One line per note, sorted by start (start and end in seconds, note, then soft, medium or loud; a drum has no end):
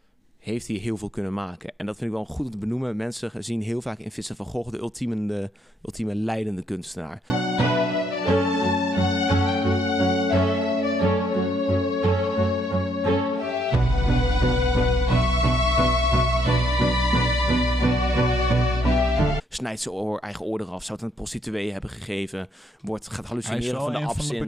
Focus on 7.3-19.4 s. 7.30 8.25 F#3 soft
7.30 8.25 D4 soft
7.30 7.60 F#5 medium
7.60 7.68 B2 medium
7.60 7.92 D4 medium
7.60 7.92 B4 medium
7.60 8.12 E5 medium
8.12 8.29 D5 medium
8.28 8.36 F#2 medium
8.28 13.38 A3 soft
8.28 8.60 C#4 medium
8.28 13.38 C#4 soft
8.28 8.60 A4 medium
8.28 8.97 A5 medium
8.62 8.71 F#2 soft
8.62 8.70 A3 soft
8.62 8.70 F#4 soft
8.96 9.05 F#2 soft
8.96 9.04 F#3 soft
8.96 9.04 C#4 soft
8.96 9.47 F#5 medium
9.30 9.38 F#2 medium
9.30 9.62 C#4 medium
9.30 9.62 A4 medium
9.48 9.65 G5 medium
9.64 9.73 F#2 soft
9.64 9.72 A3 soft
9.64 9.72 F#4 soft
9.64 10.31 F#5 medium
9.99 10.07 F#2 soft
9.99 10.07 F#3 soft
9.99 10.07 C#4 soft
10.32 10.41 F#2 medium
10.32 10.65 C#4 medium
10.32 10.65 A4 medium
10.32 10.84 E5 medium
10.84 11.01 D5 medium
11.00 11.09 F#2 soft
11.00 11.33 C#4 soft
11.00 11.33 A4 soft
11.00 13.39 C#5 medium
11.35 11.44 F#2 soft
11.35 11.43 A3 soft
11.35 11.43 F#4 soft
11.69 11.78 F#2 soft
11.69 11.77 F#3 soft
11.69 11.77 C#4 soft
12.03 12.12 F#2 medium
12.03 12.35 C#4 medium
12.03 12.35 A4 medium
12.37 12.46 F#2 soft
12.37 12.45 A3 soft
12.37 12.45 F#4 soft
12.71 12.80 F#2 soft
12.71 12.79 F#3 soft
12.71 12.79 C#4 soft
13.05 13.14 F#2 soft
13.05 13.37 C#4 soft
13.05 13.37 A4 medium
13.40 13.72 G4 soft
13.40 13.72 E5 medium
13.74 19.20 B1 medium
13.74 13.82 B1 soft
13.74 13.82 B2 soft
13.74 13.82 D4 soft
13.74 13.82 B4 soft
13.74 15.10 B4 medium
13.74 15.11 F#5 medium
13.74 impact soft
14.08 14.16 B1 soft
14.08 14.16 B2 soft
14.08 14.16 D4 soft
14.08 14.16 B4 soft
14.42 14.50 B1 soft
14.42 14.50 B2 soft
14.42 14.51 D4 soft
14.42 14.51 B4 soft
14.76 14.84 B1 soft
14.76 14.84 B2 soft
14.76 14.84 D4 soft
14.76 14.84 B4 soft
15.10 15.18 B1 soft
15.10 15.19 B2 soft
15.10 15.18 D4 soft
15.10 15.18 B4 soft
15.10 16.44 E5 medium
15.10 16.47 C#6 medium
15.44 15.52 B1 soft
15.44 15.53 B2 soft
15.44 15.52 D4 soft
15.44 15.52 B4 soft
15.78 15.86 B1 soft
15.78 15.87 B2 soft
15.78 15.86 D4 soft
15.78 15.86 B4 soft
16.12 16.20 B1 soft
16.12 16.20 B2 soft
16.12 16.20 D4 soft
16.12 16.20 B4 soft
16.46 16.54 B1 soft
16.46 16.55 B2 soft
16.46 16.54 D4 soft
16.46 16.54 B4 soft
16.46 17.83 D5 medium
16.46 17.83 B5 medium
16.80 16.88 B1 soft
16.80 16.89 B2 soft
16.80 16.88 D4 soft
16.80 16.89 B4 soft
17.14 17.23 B1 medium
17.14 17.22 B2 medium
17.14 17.23 D4 soft
17.14 17.23 B4 soft
17.49 17.57 B1 soft
17.49 17.57 B2 medium
17.49 17.57 D4 soft
17.49 17.57 B4 soft
17.82 17.91 B1 soft
17.82 17.90 B2 soft
17.82 17.90 D4 soft
17.82 18.85 F#4 medium
17.82 17.90 B4 soft
17.82 18.83 D5 medium
18.16 18.25 B1 soft
18.16 18.25 B2 soft
18.16 18.25 D4 soft
18.16 18.24 B4 soft
18.51 18.59 B1 medium
18.51 18.59 B2 medium
18.51 18.59 D4 soft
18.51 18.59 B4 soft
18.85 18.93 B1 soft
18.85 18.93 B2 soft
18.85 18.93 D4 soft
18.85 19.19 G4 medium
18.85 18.93 B4 soft
18.85 19.19 E5 medium
19.19 19.40 D1 medium
19.19 19.27 D2 medium
19.19 19.27 D3 soft
19.19 19.27 D4 soft
19.19 19.27 A4 soft
19.19 19.40 A4 medium
19.19 19.40 F5 medium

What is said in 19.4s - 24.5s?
Snijdt zijn oor, eigen oor eraf, zou het een prostituee hebben gegeven, wordt, gaat hij is hallucineren van de een van de absint.